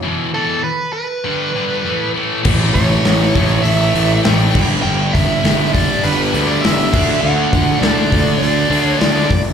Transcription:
0.03 E2 B2 E3
0.34 E2 B2 E3 A4
0.64 B4
0.93 B4
1.24 G2 D3 G3
1.55 G2 D3 G3
1.84 A2 E3 A3
2.14 A2 E3 A3
2.43 A1 A2 E3 A3, kick, crash
2.74 A1 C#5, kick, open hi-hat
3.05 A1, snare, open hi-hat
3.35 A1 A2 E3 A3, kick, open hi-hat
3.62 A1 E5, open hi-hat
3.94 A1 A2 E3 A3, open hi-hat
4.24 A1 A2 E3 A3 G5, snare, open hi-hat
4.53 G1 G2 D3 G3, kick, crash
4.82 G1 G5
5.13 G1 E5, kick, open hi-hat
5.44 G1 G2 D3 G3, snare, open hi-hat
5.73 D5, kick, open hi-hat
6.04 G1 G2 D3 G3 B4, open hi-hat
6.33 D2 G2 D3 G3, open hi-hat
6.47 D5
6.61 G1 E5, snare, open hi-hat
6.92 D2 D3 A3 D4, kick, crash
7.21 D2 F#5
7.53 D2, kick, open hi-hat
7.79 D2 D3 A3 D5, open hi-hat
7.83 D4, snare
8.12 D2, kick, open hi-hat
8.38 D2 D3 A3 D5
8.43 D4, open hi-hat
8.70 D2 D3 A3 D4, open hi-hat
8.83 C#5
8.99 D2 D5, snare, open hi-hat
9.31 F#1, kick, open hi-hat

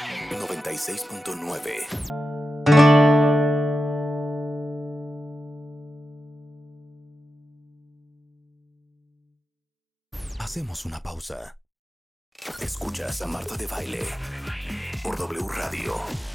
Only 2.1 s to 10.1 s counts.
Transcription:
Already playing: D3 A3 D4 F4
2.66 D3
2.72 A3
2.77 D4 D5

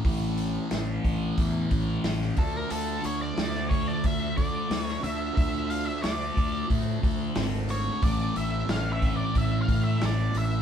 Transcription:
Already playing: E3 D4 E4
0.04 A1 A2 E3 A3 G4, kick, open hi-hat
0.38 open hi-hat
0.71 A1, snare, open hi-hat
1.04 A1, kick, open hi-hat
1.38 E2, kick, open hi-hat
1.71 A1, kick, open hi-hat
2.04 A1, snare, open hi-hat
2.21 snare
2.36 D2 D3 F3 A3 D4 F4 A4, kick, open hi-hat
2.57 A#4
2.70 D2 A4, open hi-hat
3.04 D2 C#5, open hi-hat
3.21 D5
3.38 D2, snare, open hi-hat
3.55 snare
3.70 C#5, kick, open hi-hat
3.87 D5
4.04 D2 E5, kick, open hi-hat
4.37 D3 D5, kick, open hi-hat
4.70 D2, snare, open hi-hat
4.81 C#5
4.88 snare
5.03 D2 D3 A3 D4 E5, open hi-hat
5.36 D2 E5, kick, open hi-hat
5.70 F5, open hi-hat
5.85 E5
6.03 D2 D5, snare, open hi-hat
6.37 D2, kick, open hi-hat
6.70 A2, kick, open hi-hat
7.03 D2, kick, open hi-hat
7.36 G#1, snare, open hi-hat
7.69 C#5, open hi-hat
8.02 A1 A2 E3 A3 E4 D5, kick, open hi-hat
8.36 A1 E5, open hi-hat
8.69 A1 F5, snare, open hi-hat
8.93 E5
9.02 kick, open hi-hat
9.17 D5
9.35 A1 E5, kick, open hi-hat
9.62 F5
9.68 A2, kick, open hi-hat
9.84 E5
10.01 A1, snare, open hi-hat
10.06 D5
10.35 A1 E5, open hi-hat

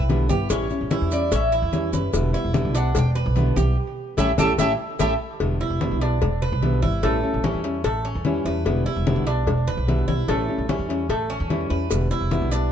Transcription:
Already playing: B4
0.00 B1
0.09 B2 D3 G3 B3 E4, cowbell, high conga, maracas
0.29 G1 G3 B3 E4 G4, high conga, maracas
0.50 A1 E3 G3 C#4 E4, cowbell, high conga, maracas
0.70 G3 C#4 E4, high conga, maracas
0.81 A1
0.91 E3 G3 C#4 E4, cowbell, high conga, maracas
1.01 E2
1.11 G3 C#4 E4 D5, cowbell, high conga, maracas
1.32 A1 C#4 E5, muted nylon-string guitar stroke, cowbell, high conga, maracas
1.52 E4, high conga, maracas
1.62 E2
1.73 E3 G3 C#4 E4, cowbell, high conga, maracas
1.92 F#1 G3 C#4 E4 B4, high conga, maracas
2.13 E1 B2 D3 G3 B3 E4, cowbell, high conga, maracas
2.33 G3 B3 E4, high conga, maracas
2.44 E1
2.53 B2 D3 G3 B3 E4, cowbell, high conga, maracas
2.65 B1
2.74 G3 B3 D4 E4 F#5, cowbell, maracas
2.95 E1, muted nylon-string guitar stroke, cowbell, high conga, low conga, maracas
2.99 G5
3.15 B4, high conga, maracas
3.26 B1
3.35 B2 D3 G3 B3 E4, cowbell, high conga, maracas
3.56 B1 G3 B3 E4 G4, high conga, maracas
4.17 A1 G3 A3 C#4 E4 G4 A4 E5 G5 A5, cowbell, high conga, maracas
4.38 A1 G3 A3 C#4 E4 G4 A4 E5 G5 A5, cowbell, high conga, maracas
4.58 A1 G3 A3 C#4 E4 G4 A4 E5 G5 A5, cowbell, high conga, maracas
4.99 A1 G3 A3 C#4 E4 G4 A4 E5 G5 A5, cowbell, high conga, maracas
5.40 E1 B2 D3 G3 B3 E4, cowbell, high conga
5.60 G3 B3 E4, high conga
5.70 E1
5.81 B2 D3 G3 B3 E4, cowbell, high conga
5.91 B1
6.01 G3 B3 D4 E4, cowbell
6.21 E1, muted nylon-string guitar stroke, cowbell, high conga, low conga
6.42 B4, high conga, low conga
6.52 B1
6.62 B2 D3 G3 B3 E4, cowbell, high conga
6.82 G1 G3 B3 E4, high conga
7.03 A1 E3 G3 A3 C#4 E4, cowbell, high conga
7.23 G3 C#4 E4, high conga
7.34 A1
7.43 E3 G3 C#4 E4, cowbell, high conga
7.54 E2
7.64 G3 C#4 E4, cowbell, high conga
7.84 A1 A3, muted nylon-string guitar stroke, cowbell, high conga
8.05 C#4, high conga
8.15 E2
8.25 E3 G3 C#4 E4, cowbell, high conga
8.45 E2 G3 C#4 E4 B4
8.65 E1 B2 D3 G3 B3 E4, cowbell, high conga
8.86 G3 B3 E4, high conga
8.96 E1
9.06 B2 D3 G3 B3 E4, cowbell, high conga
9.16 B1
9.27 G3 B3 D4 E4, cowbell
9.47 E1, muted nylon-string guitar stroke, cowbell, high conga, low conga
9.67 B4, high conga, low conga
9.77 B1
9.87 B2 D3 G3 B3 E4, cowbell, high conga
10.08 B1 G3 B3 E4, high conga
10.28 A1 E3 G3 A3 C#4 E4, cowbell, high conga
10.48 G3 C#4 E4, high conga
10.58 A1
10.68 E3 G3 C#4 E4, cowbell, high conga
10.79 E2
10.89 G3 C#4 E4, cowbell, high conga
11.09 A1 A3, muted nylon-string guitar stroke, cowbell, high conga
11.30 C#4, high conga
11.40 E2
11.49 E3 G3 C#4 E4, cowbell, high conga
11.70 E2 G3 C#4 E4 B4
11.90 E1 B2 D3 G3 B3 E4, cowbell, high conga, maracas
12.11 G3 B3 E4, high conga, maracas
12.21 E1
12.31 B2 D3 G3 B3 E4, cowbell, high conga, maracas
12.42 B1
12.51 G3 B3 D4 E4, cowbell, maracas

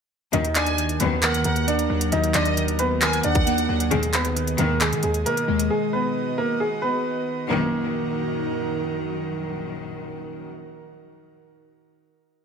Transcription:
0.33 A#1 D#2 F#2 D#3 D#4 F#4 A#4 D#5, closed hi-hat
0.45 closed hi-hat
0.55 D#3 D4 D5 G#5, clap, closed hi-hat
0.66 closed hi-hat
0.78 D#3, closed hi-hat
0.89 closed hi-hat
1.00 A#1 D#2 F#2 D#3 B3 B4, closed hi-hat
1.22 D#3 A#3 A#4 F#5, clap, closed hi-hat
1.34 closed hi-hat
1.44 D#2 D#3 A#3 A#4 F#5, closed hi-hat
1.56 closed hi-hat
1.67 A#3 D4 D5, closed hi-hat
1.79 closed hi-hat
1.90 D#2 F#3
2.01 closed hi-hat
2.12 D#2 D#3 D#4 D#5, closed hi-hat
2.24 closed hi-hat
2.34 D#2 D#3 D4 D5 D#5, clap, closed hi-hat
2.45 closed hi-hat
2.57 D#3, closed hi-hat
2.68 closed hi-hat
2.79 D#3 B3 B4, closed hi-hat
3.01 D#3 A#3 A#4 G#5, clap, closed hi-hat
3.13 closed hi-hat
3.23 D#2 D#3 D4 D5 F#5, closed hi-hat
3.35 kick, closed hi-hat
3.47 A#3, closed hi-hat
3.58 closed hi-hat
3.69 D#2 F#3
3.80 closed hi-hat
3.91 B1 D#2 G#2 D#3 G#3 G#4 D#5, closed hi-hat
4.03 closed hi-hat
4.13 D#3 B3 B4, clap, closed hi-hat
4.25 closed hi-hat
4.36 D#3, closed hi-hat
4.47 closed hi-hat
4.58 B1 D#2 G#2 D#3 A#3 A#4, closed hi-hat
4.81 D#3 G#3 G#4, clap, closed hi-hat
4.92 D#3, closed hi-hat
5.03 D#2 D#3 G#3 G#4, closed hi-hat
5.14 closed hi-hat
5.26 B2 A#3 A#4, closed hi-hat
5.37 closed hi-hat
5.48 D#2 G#3
5.59 closed hi-hat
5.70 G#3 F#4 G#4
5.93 B3 B4
6.38 A#3 A#4
6.60 G#3 G#4
6.82 B3 B4
7.49 A#1 F#2 D#3 A#3 D#4 F#4 A#4

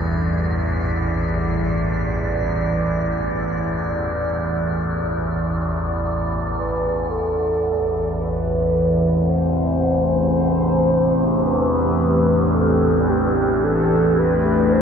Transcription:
Already playing: A1 E2 G2 D5
6.57 B4
7.08 A1 E2 A3 A4
7.62 C4
8.18 D4 B4
8.24 G4
9.29 C5
11.46 B4
12.41 E5
12.55 A4
13.09 G4
13.64 A4
14.19 B4
14.72 C5

